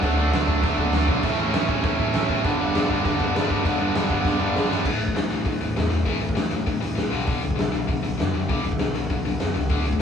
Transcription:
0.02 picked electric bass D2, distorted electric guitar D3 A3 D4, overdriven electric guitar F#3, kick, crash
0.17 distorted electric guitar D3 A3 D4, overdriven electric guitar F#3
0.32 picked electric bass D2, distorted electric guitar D3 A3 D4, overdriven electric guitar F#3, snare, crash
0.47 picked electric bass D2, distorted electric guitar D3 A3 D4, overdriven electric guitar F#3, kick
0.62 picked electric bass D2, distorted electric guitar D3 A3 D4, overdriven electric guitar F#3, kick, crash
0.78 picked electric bass D2, distorted electric guitar D3 A3 D4, overdriven electric guitar F#3, kick
0.92 picked electric bass D2, distorted electric guitar D3 A3 D4, overdriven electric guitar F#3, snare, crash
1.08 picked electric bass B1, distorted electric guitar D3 A3 D4, overdriven electric guitar F#3, kick
1.23 picked electric bass A1, distorted electric guitar A2 E3 A3, overdriven electric guitar C#4 E4, kick, crash
1.38 distorted electric guitar A2 E3 A3, overdriven electric guitar C#4 E4
1.52 picked electric bass A1, distorted electric guitar A2 E3 A3, overdriven electric guitar C#4 E4, snare, crash
1.68 picked electric bass A1, distorted electric guitar A2 E3 A3, overdriven electric guitar C#4 E4, kick
1.82 picked electric bass A1, distorted electric guitar A2 E3 A3, overdriven electric guitar C#4 E4, kick, crash
1.97 picked electric bass A1, distorted electric guitar A2 E3 A3, overdriven electric guitar C#4 E4, kick
2.14 picked electric bass A1, distorted electric guitar A2 E3 A3, overdriven electric guitar C#4 E4, snare, crash
2.28 picked electric bass A1, distorted electric guitar A2 E3 A3, overdriven electric guitar C#4 E4, kick
2.44 picked electric bass G1, distorted electric guitar G2 D3 G3, overdriven electric guitar B3 D4, kick, crash
2.59 distorted electric guitar G2 D3 G3, overdriven electric guitar B3 D4
2.75 picked electric bass G1, distorted electric guitar G2 D3 G3, overdriven electric guitar B3 D4, snare, crash
2.89 picked electric bass G1, distorted electric guitar G2 D3 G3, overdriven electric guitar B3 D4, kick
3.05 picked electric bass G1, distorted electric guitar G2 D3 G3, overdriven electric guitar B3 D4, kick, crash
3.19 picked electric bass G1, distorted electric guitar G2 D3 G3, overdriven electric guitar B3 D4, kick
3.35 picked electric bass G1, distorted electric guitar G2 D3 G3, overdriven electric guitar B3 D4, snare, crash
3.49 picked electric bass G1, distorted electric guitar G2 D3 G3, overdriven electric guitar B3 D4, kick
3.65 picked electric bass G1, distorted electric guitar G2 D3 G3, overdriven electric guitar B3 D4, kick, crash
3.79 distorted electric guitar G2 D3 G3, overdriven electric guitar B3 D4
3.95 picked electric bass G1, distorted electric guitar G2 D3 G3, overdriven electric guitar B3 D4, snare, crash
4.09 picked electric bass G1, distorted electric guitar G2 D3 G3, overdriven electric guitar B3 D4, kick
4.25 picked electric bass G1, distorted electric guitar G2 D3 G3, overdriven electric guitar B3 D4, kick, snare
4.39 picked electric bass G1, distorted electric guitar G2 D3 G3, overdriven electric guitar B3 D4
4.54 picked electric bass G1, distorted electric guitar G2 D3 G3, overdriven electric guitar B3 D4, snare
4.69 picked electric bass G1, distorted electric guitar G2 D3 G3, overdriven electric guitar B3 D4, snare
4.85 picked electric bass A1, distorted electric guitar A2 E3 A3, kick, crash
5.00 picked electric bass A1, distorted electric guitar A2 E3, open hi-hat
5.08 kick
5.15 picked electric bass A1, distorted electric guitar A2 E3, snare, open hi-hat
5.31 picked electric bass A1, distorted electric guitar A2 E3, open hi-hat
5.45 picked electric bass A1, distorted electric guitar A2 E3, kick, open hi-hat
5.61 picked electric bass A1, distorted electric guitar A2 E3, open hi-hat
5.76 picked electric bass E2, distorted electric guitar A2 E3, snare, open hi-hat
5.90 picked electric bass E2, distorted electric guitar A2 E3, open hi-hat
6.05 picked electric bass A1, distorted electric guitar A2 E3 A3, kick, open hi-hat
6.21 picked electric bass A1, distorted electric guitar A2 E3, open hi-hat
6.29 kick
6.35 picked electric bass A1, distorted electric guitar A2 E3, snare, open hi-hat
6.51 picked electric bass A1, distorted electric guitar A2 E3, open hi-hat
6.66 picked electric bass A1, distorted electric guitar A2 E3, kick, open hi-hat
6.81 picked electric bass A1, distorted electric guitar A2 E3, open hi-hat
6.95 picked electric bass A#1, distorted electric guitar A2 E3, snare, open hi-hat
7.10 picked electric bass B1, distorted electric guitar G2 D3 G3, open hi-hat
7.25 picked electric bass B1, distorted electric guitar G2 D3 G3, kick, open hi-hat
7.41 distorted electric guitar G2 D3, open hi-hat
7.45 picked electric bass B1
7.51 kick
7.56 picked electric bass B1, distorted electric guitar G2 D3, snare, open hi-hat
7.72 picked electric bass B1, distorted electric guitar G2 D3, open hi-hat
7.87 picked electric bass B1, distorted electric guitar G2 D3, kick, open hi-hat
8.03 picked electric bass B1, distorted electric guitar G2 D3, open hi-hat
8.18 picked electric bass F#2, distorted electric guitar G2 D3, snare, open hi-hat
8.34 picked electric bass F#2, distorted electric guitar G2 D3, open hi-hat
8.48 picked electric bass B1, distorted electric guitar G2 D3 G3, kick, open hi-hat
8.64 picked electric bass B1, distorted electric guitar G2 D3, open hi-hat
8.72 kick
8.79 picked electric bass B1, distorted electric guitar G2 D3, snare, open hi-hat
8.95 picked electric bass B1, distorted electric guitar G2 D3, open hi-hat
9.10 picked electric bass B1, distorted electric guitar G2 D3, kick, open hi-hat
9.25 picked electric bass B1, distorted electric guitar G2 D3, open hi-hat
9.40 picked electric bass F#2, distorted electric guitar G2 D3, snare, open hi-hat
9.54 picked electric bass C#2, distorted electric guitar G2 D3, open hi-hat
9.69 picked electric bass D2, distorted electric guitar D3 A3 D4, kick, open hi-hat
9.84 picked electric bass D2, distorted electric guitar D3 A3, open hi-hat
9.93 kick

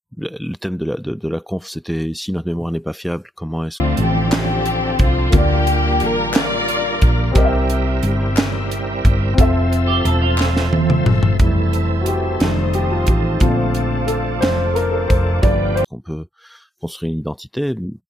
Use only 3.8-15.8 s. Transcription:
Already playing: fingered electric bass D2, upright piano D3 C4 F4 A4 D5, tonewheel organ F3 C4 D4 A4, string section A3 C4 F4
3.97 fingered electric bass A1, closed hi-hat
4.01 string section G4
4.32 string section C4, snare, clap, closed hi-hat
4.36 string section G4
4.66 closed hi-hat
4.99 fingered electric bass C2, kick, closed hi-hat
5.03 string section F4
5.31 fingered electric bass D2, upright piano D3 A#3 F4, tonewheel organ G3 D4 F4 A4, string section A#3, kick, closed hi-hat
5.35 upright piano G4 D5, string section G4, tonewheel organ A#4
5.67 closed hi-hat
6.00 fingered electric bass A1, closed hi-hat
6.05 string section A#4
6.34 string section F4 A#4, snare, clap, closed hi-hat
6.38 string section D5
6.68 closed hi-hat
7.02 fingered electric bass A#1, kick, closed hi-hat
7.31 upright piano C3 C4 G4, closed hi-hat
7.36 fingered electric bass C2, tonewheel organ G3 C4 E4 A#4, upright piano A#4 D#5, kick
7.45 upright piano E5
7.70 closed hi-hat
8.03 fingered electric bass G1, closed hi-hat
8.37 snare, clap, closed hi-hat
8.71 closed hi-hat
9.05 fingered electric bass G1, kick, closed hi-hat
9.34 upright piano C4 F4
9.38 fingered electric bass F1, tonewheel organ F3 C4 A4 E5, upright piano A4 E5, kick, closed hi-hat
9.73 closed hi-hat
9.87 clean electric guitar G4
10.05 fingered electric bass E1, clean electric guitar A4, closed hi-hat
10.22 clean electric guitar F4
10.38 snare, clap
10.57 snare
10.73 high tom
10.90 mid tom
11.06 fingered electric bass G1, mid tom
11.23 floor tom
11.39 fingered electric bass F1, upright piano E3 G3 A3, tonewheel organ E3 C4 E4 A4, analog synth pad C5 A5 C6 E6, kick, closed hi-hat
11.73 closed hi-hat
12.01 upright piano F#4
12.06 upright piano G4, closed hi-hat
12.40 fingered electric bass F1, upright piano D#3 G3 A3 A4, tonewheel organ F3 C4 D#4 G4, analog synth pad D#6, snare, closed hi-hat
12.48 tonewheel organ A4
12.74 upright piano G4, closed hi-hat
12.91 upright piano F4
13.07 fingered electric bass A1, upright piano G4, kick, closed hi-hat
13.40 fingered electric bass A#1, upright piano D3 A3 C4 F4, tonewheel organ F3 A3 C#4 A4, analog synth pad F5 D6, kick, closed hi-hat
13.48 tonewheel organ D4
13.74 closed hi-hat
14.07 upright piano A4, closed hi-hat
14.41 fingered electric bass F1, upright piano C5, snare, closed hi-hat
14.72 upright piano A4 A#4, closed hi-hat
14.91 upright piano A4
15.08 fingered electric bass F1, upright piano C5, kick, closed hi-hat
15.41 fingered electric bass G1, tonewheel organ F3 B3 D4 G4, upright piano F3 A3 B3 D5, analog synth pad F5 G5 B5, kick, closed hi-hat
15.75 upright piano C5, closed hi-hat

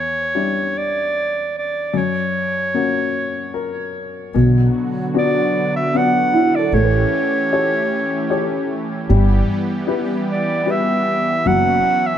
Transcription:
Already playing: upright piano E2, clarinet C#5
0.35 upright piano G3 D4 E4
0.78 clarinet D5
1.58 clarinet D5
1.94 upright piano F#2
1.98 clarinet C#5
2.74 upright piano A#3 C#4 F#4
3.54 upright piano A#4
4.33 upright bass B1, upright piano B2, analog synth pad D3 F#3 B3 F#4
5.14 upright piano B3 D4 F#4, harp F#4
5.19 clarinet D5
5.76 clarinet E5
5.94 upright piano B3 D4 F#4, clarinet F#5
6.34 harp E4
6.55 harp A4, clarinet D5
6.71 upright bass A1, analog synth pad E3 A3 C#4 G4, upright piano A3, clarinet C#5
6.83 harp B4
7.53 upright piano G4 A4 C#5
8.30 upright piano G4 A4 C#5
9.08 upright bass G1, analog synth pad G3 B3 G4, upright piano G3
9.87 upright piano E4 G4 B4
10.32 clarinet D5
10.66 upright piano E4 G4 B4
10.71 clarinet E5
11.45 upright bass F#1, upright piano F#3, analog synth pad C#4 F#4, clarinet F#5
12.07 clarinet E5

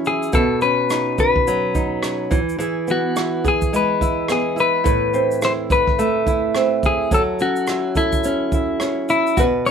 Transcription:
Already playing: nylon-string guitar E3 F#3 C#4 A4
0.05 nylon-string guitar E4, clean electric guitar G#4, shaker
0.23 shaker
0.33 nylon-string guitar B2 B4, clean electric guitar A4, kick, shaker
0.61 nylon-string guitar C#4, clean electric guitar B4, shaker
0.90 nylon-string guitar D#4, cross-stick, shaker
1.18 nylon-string guitar B4, clean electric guitar B4, kick, shaker
1.36 kick
1.47 nylon-string guitar F#3, shaker
1.75 nylon-string guitar D#4, kick, shaker
2.02 nylon-string guitar C#4, cross-stick, shaker
2.31 nylon-string guitar E3, kick, shaker
2.49 shaker
2.59 nylon-string guitar E3 G#4, shaker
2.88 nylon-string guitar B3, clean electric guitar F#4, shaker
3.16 nylon-string guitar E4, cross-stick, shaker
3.44 nylon-string guitar G#4, clean electric guitar G#4, kick, shaker
3.62 kick, shaker
3.73 nylon-string guitar G#3, clean electric guitar B4, shaker
4.01 nylon-string guitar E4, kick, shaker
4.28 nylon-string guitar B3, clean electric guitar G#4, cross-stick, shaker
4.56 nylon-string guitar E4, shaker
4.60 clean electric guitar B4
4.84 nylon-string guitar A2 B4, kick, shaker
5.14 nylon-string guitar C4, shaker
5.31 shaker
5.42 nylon-string guitar E4, clean electric guitar C5, cross-stick, shaker
5.70 nylon-string guitar B4, clean electric guitar B4, kick, shaker
5.87 kick, cross-stick
5.99 nylon-string guitar A3, shaker
6.27 nylon-string guitar E4, kick, shaker
6.55 nylon-string guitar C4, cross-stick, shaker
6.83 nylon-string guitar E4, clean electric guitar G#4, kick, shaker
7.11 nylon-string guitar F#3 A4, clean electric guitar A4, kick, shaker
7.39 nylon-string guitar C#4, clean electric guitar F#4, shaker
7.56 shaker
7.67 nylon-string guitar E4, cross-stick, shaker
7.95 clean electric guitar E4, nylon-string guitar A4, kick, shaker
8.12 kick, shaker
8.24 nylon-string guitar C#4, shaker
8.52 nylon-string guitar E4, kick, shaker
8.80 nylon-string guitar C#4, cross-stick, shaker
9.09 nylon-string guitar E4, clean electric guitar E4, shaker
9.27 shaker
9.37 nylon-string guitar B2 B4, clean electric guitar F#4, kick, shaker
9.66 nylon-string guitar C#4, clean electric guitar C#5, shaker

